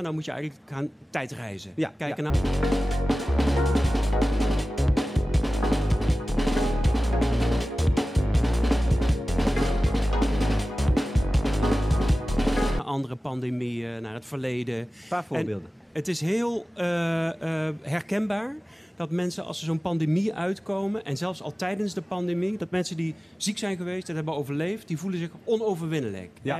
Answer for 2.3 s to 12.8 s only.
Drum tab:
HH |x---x---x-x-x-----x-----x-x-x-x-|x---x---x---x---x---x---x-x-x---|x---x---x-x-x---x---x---xxxxx---|x---x---x---x---x---x---x-x-x---|
SD |--o---o-o-------o-o---o-o-----o-|--o-----o-o-o-o---------o-------|--o---o-o-----o-------o-ooooo---|--o-----o-o-o-o---------o-------|
BD |o-------------------------------|o---------------------o-----o---|o-----------o---o---------------|o---------------------o-----o---|

HH |x---x---x-x-x---x---x---x-xxx---|x---x---x---x---x---x---x-x-x---|x---x---x-x-x---x---x---xxxxx---|
SD |--o---o-o-----o-------o-o-ooo---|--o-----o-o-o-o---------o-------|--o---o-o-----o-------o-ooooo---|
BD |o-----------o---o---------------|o---------------------o-----o---|o-----------o---o---------------|